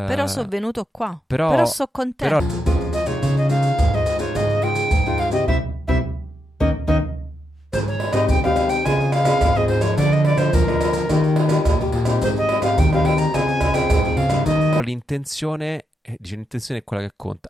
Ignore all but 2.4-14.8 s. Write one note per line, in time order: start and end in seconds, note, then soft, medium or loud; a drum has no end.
2.40 2.63 A#2 medium
2.40 2.58 F3 medium
2.50 pandeiro medium
2.50 maracas medium
2.66 3.20 F2 soft
2.66 3.02 F3 medium
2.66 2.93 G#3 medium
2.66 2.93 C#4 medium
2.66 2.93 F4 medium
2.66 pandeiro medium
2.66 maracas medium
2.66 surdo medium
2.81 pandeiro soft
2.81 maracas soft
2.93 3.08 D#5 medium
2.93 pandeiro medium
2.93 maracas medium
3.06 3.19 C3 medium
3.06 3.45 G#3 medium
3.06 3.45 D#4 medium
3.06 3.46 F4 medium
3.06 3.36 C#5 medium
3.06 pandeiro medium
3.06 maracas medium
3.23 3.76 C#3 medium
3.23 3.71 C#3 loud
3.23 pandeiro medium
3.23 maracas medium
3.23 surdo medium
3.37 3.50 D#5 medium
3.37 pandeiro soft
3.37 maracas soft
3.50 3.77 G#3 soft
3.50 3.77 D#4 soft
3.50 3.77 F4 medium
3.50 3.96 F5 medium
3.50 pandeiro medium
3.50 maracas medium
3.63 pandeiro medium
3.63 maracas medium
3.79 4.03 G#2 medium
3.79 4.33 G#2 soft
3.79 pandeiro medium
3.79 maracas medium
3.79 surdo medium
3.94 4.17 G#3 medium
3.94 4.17 D#4 medium
3.94 4.17 F4 medium
3.94 4.20 D#5 medium
3.94 pandeiro soft
3.94 maracas soft
4.06 4.30 G#2 medium
4.06 pandeiro medium
4.06 maracas medium
4.19 4.58 G#3 medium
4.19 4.58 D#4 medium
4.19 4.58 F4 medium
4.19 4.38 C#5 medium
4.19 pandeiro medium
4.19 maracas medium
4.35 4.83 G#2 medium
4.35 4.89 C#3 medium
4.35 4.65 D#5 medium
4.35 pandeiro medium
4.35 maracas medium
4.35 surdo medium
4.50 pandeiro soft
4.50 maracas soft
4.62 4.90 G#3 medium
4.62 4.90 D#4 medium
4.62 4.90 F4 medium
4.62 5.21 G5 medium
4.62 pandeiro medium
4.75 pandeiro medium
4.75 maracas medium
4.91 5.28 G#2 medium
4.91 5.45 G#2 soft
4.91 pandeiro medium
4.91 maracas medium
4.91 surdo medium
5.06 5.30 G#3 medium
5.06 5.30 D#4 medium
5.06 5.30 F4 medium
5.06 pandeiro soft
5.06 maracas soft
5.18 5.32 F5 medium
5.18 pandeiro medium
5.31 5.45 C#3 medium
5.31 5.47 C4 medium
5.31 5.47 E4 medium
5.31 5.47 G4 medium
5.31 5.46 D#5 medium
5.31 pandeiro soft
5.31 maracas medium
5.47 5.58 C3 medium
5.47 5.57 G3 medium
5.47 5.57 C4 medium
5.47 5.57 E4 medium
5.47 5.57 E5 medium
5.47 surdo medium
5.88 5.99 C3 medium
5.88 5.98 G3 medium
5.88 5.98 C4 medium
5.88 5.98 E4 medium
5.88 5.98 E5 medium
5.88 surdo medium
6.60 6.71 D#3 medium
6.60 6.69 A#3 medium
6.60 6.69 C#4 medium
6.60 6.69 D#4 medium
6.60 6.69 D#5 medium
6.60 surdo medium
6.87 6.99 D#3 medium
6.87 6.97 A#3 medium
6.87 6.97 C#4 medium
6.87 6.97 D#4 medium
6.87 6.97 D#5 medium
6.87 surdo medium
7.73 8.09 G#2 medium
7.73 8.27 G#3 medium
7.73 7.79 C5 medium
7.73 pandeiro medium
7.73 maracas medium
7.73 surdo medium
7.88 8.14 C#5 medium
7.88 pandeiro soft
7.88 maracas soft
8.00 pandeiro medium
8.00 tamborim medium
8.13 8.26 G#2 medium
8.13 8.38 C4 medium
8.13 8.38 D#4 medium
8.13 8.38 G4 medium
8.13 8.28 D#5 medium
8.13 pandeiro medium
8.13 tamborim medium
8.13 maracas medium
8.29 8.83 D#3 soft
8.29 8.77 G#3 medium
8.29 8.42 G5 loud
8.29 pandeiro medium
8.29 maracas medium
8.29 surdo medium
8.44 8.81 C4 medium
8.44 8.82 D#4 medium
8.44 8.82 G4 medium
8.44 8.71 F5 medium
8.44 pandeiro soft
8.44 tamborim medium
8.44 maracas soft
8.56 pandeiro medium
8.56 tamborim medium
8.56 maracas medium
8.69 8.86 G5 loud
8.69 pandeiro medium
8.69 maracas medium
8.85 9.33 C#3 loud
8.85 9.39 C#3 medium
8.85 9.12 C4 medium
8.85 9.12 F4 medium
8.85 9.12 G#4 medium
8.85 9.14 G#5 medium
8.85 pandeiro medium
8.85 tamborim medium
8.85 maracas medium
8.85 surdo medium
9.01 pandeiro soft
9.01 maracas soft
9.12 9.58 F5 medium
9.12 pandeiro medium
9.12 tamborim medium
9.12 maracas medium
9.25 9.50 C4 medium
9.25 9.50 F4 medium
9.25 9.51 G#4 medium
9.25 pandeiro medium
9.25 tamborim medium
9.25 maracas medium
9.41 9.95 G#2 soft
9.41 9.66 G#2 medium
9.41 pandeiro medium
9.41 tamborim medium
9.41 maracas medium
9.41 surdo medium
9.56 9.80 C4 medium
9.56 9.80 F4 medium
9.56 9.80 G#4 medium
9.56 9.68 D#5 medium
9.56 pandeiro soft
9.56 maracas soft
9.68 9.93 G#2 medium
9.68 9.83 C5 medium
9.68 pandeiro medium
9.81 10.34 F3 medium
9.81 10.34 A#3 medium
9.81 10.35 F4 medium
9.81 9.97 C#5 medium
9.81 pandeiro medium
9.81 tamborim medium
9.81 maracas medium
9.98 10.33 D3 medium
9.98 10.51 D3 medium
9.98 10.14 D5 medium
9.98 pandeiro medium
9.98 maracas medium
9.98 surdo medium
10.12 10.25 D#5 medium
10.12 pandeiro soft
10.12 maracas soft
10.25 10.39 D5 medium
10.25 pandeiro medium
10.25 tamborim medium
10.37 10.50 D3 medium
10.37 10.63 F3 medium
10.37 10.63 A#3 medium
10.37 10.63 F4 medium
10.37 10.56 C5 medium
10.37 pandeiro medium
10.37 tamborim medium
10.37 maracas medium
10.53 11.07 D3 medium
10.53 11.01 F3 medium
10.53 11.38 A#4 medium
10.53 pandeiro medium
10.53 maracas medium
10.53 surdo loud
10.68 11.06 F3 medium
10.68 11.06 A#3 medium
10.68 11.06 F4 medium
10.68 pandeiro soft
10.68 tamborim medium
10.68 maracas soft
10.81 pandeiro medium
10.81 tamborim medium
10.81 maracas medium
10.93 pandeiro medium
10.93 maracas medium
11.09 11.58 D#3 loud
11.09 11.63 D#3 medium
11.09 11.48 A#3 medium
11.09 11.48 F4 medium
11.09 11.48 G4 medium
11.09 pandeiro medium
11.09 tamborim medium
11.09 maracas medium
11.09 surdo medium
11.24 pandeiro soft
11.24 maracas soft
11.36 pandeiro medium
11.36 tamborim medium
11.49 11.74 A#3 medium
11.49 11.75 F4 medium
11.49 11.75 G4 medium
11.49 pandeiro medium
11.49 tamborim medium
11.49 maracas medium
11.65 12.19 A#2 soft
11.65 11.90 A#2 medium
11.65 pandeiro medium
11.65 tamborim medium
11.65 maracas medium
11.65 surdo medium
11.81 12.04 A#3 medium
11.81 12.04 F4 medium
11.81 12.04 G4 medium
11.81 pandeiro soft
11.81 maracas soft
11.92 12.17 A#2 medium
11.92 pandeiro medium
12.05 12.58 C4 medium
12.05 12.59 D#4 medium
12.05 12.59 G4 medium
12.05 pandeiro medium
12.05 tamborim medium
12.05 maracas medium
12.22 12.58 G#2 loud
12.22 12.75 G#3 medium
12.22 12.29 C5 medium
12.22 pandeiro medium
12.22 maracas medium
12.22 surdo medium
12.36 12.62 D#5 medium
12.36 pandeiro soft
12.36 maracas soft
12.49 pandeiro medium
12.49 tamborim medium
12.62 12.75 G#2 medium
12.62 12.87 C4 medium
12.62 12.87 D#4 medium
12.62 12.87 G4 medium
12.62 12.81 F5 medium
12.62 pandeiro medium
12.62 tamborim medium
12.62 maracas medium
12.78 13.26 D#3 medium
12.78 13.31 D#3 soft
12.78 12.93 G5 medium
12.78 pandeiro medium
12.78 maracas medium
12.78 surdo loud
12.93 13.30 C4 medium
12.93 13.30 D#4 medium
12.93 13.31 G4 medium
12.93 13.07 F5 medium
12.93 pandeiro soft
12.93 tamborim medium
12.93 maracas soft
13.05 13.20 G5 medium
13.05 pandeiro medium
13.05 tamborim medium
13.18 13.36 A#5 loud
13.18 pandeiro medium
13.18 maracas medium
13.34 13.82 C#3 medium
13.34 13.88 C#3 medium
13.34 13.61 C4 medium
13.34 13.61 F4 medium
13.34 13.61 G#4 medium
13.34 13.76 G#5 loud
13.34 pandeiro medium
13.34 tamborim medium
13.34 maracas medium
13.34 surdo medium
13.48 pandeiro soft
13.48 maracas soft
13.61 pandeiro medium
13.61 tamborim medium
13.61 maracas medium
13.61 surdo medium
13.74 13.99 C4 medium
13.74 13.99 F4 medium
13.74 13.99 G#4 medium
13.74 14.19 G5 medium
13.74 pandeiro medium
13.74 tamborim medium
13.74 maracas medium
13.90 14.14 G#2 medium
13.90 14.44 G#2 medium
13.90 pandeiro medium
13.90 tamborim medium
13.90 maracas medium
13.90 surdo loud
14.05 14.28 C4 medium
14.05 14.29 F4 medium
14.05 14.29 G#4 medium
14.05 pandeiro soft
14.05 maracas soft
14.17 14.41 C#3 medium
14.17 14.46 F5 medium
14.17 pandeiro medium
14.30 14.73 G3 medium
14.30 14.73 A#3 medium
14.30 14.73 D#4 medium
14.30 pandeiro medium
14.30 tamborim medium
14.30 maracas medium
14.46 14.80 D#3 medium
14.46 14.80 D#5 medium
14.46 pandeiro medium
14.46 maracas medium
14.46 surdo medium
14.61 pandeiro soft
14.61 maracas soft
14.73 14.80 G3 soft
14.73 14.80 A#3 medium
14.73 14.80 D#4 medium
14.73 pandeiro medium
14.73 tamborim medium